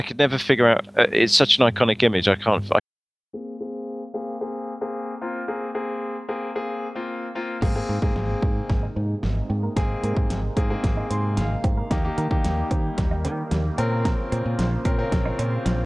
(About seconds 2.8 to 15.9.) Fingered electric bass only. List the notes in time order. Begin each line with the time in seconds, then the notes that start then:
7.62 G#1
7.89 G#2
8.02 G#2
8.16 G#1
8.42 G#2
8.69 G#1
8.96 G#2
9.23 G#1
9.50 G#2
9.77 G#1
10.03 G#2
10.16 G#2
10.30 G#1
10.57 G#2
10.84 G#1
11.10 G#2
11.37 G#1
11.64 G#2
11.91 D#2
12.18 D#3
12.31 D#3
12.44 D#2
12.71 D#3
12.98 D#2
13.25 D#3
13.52 D#2
13.78 A#2
14.32 A#2
14.45 A#2
14.59 A#1
14.85 A#2
15.12 A#1
15.39 A#2
15.66 A#1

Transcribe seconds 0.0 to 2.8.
could never figure out. Uh, it's such an iconic image. I can't. I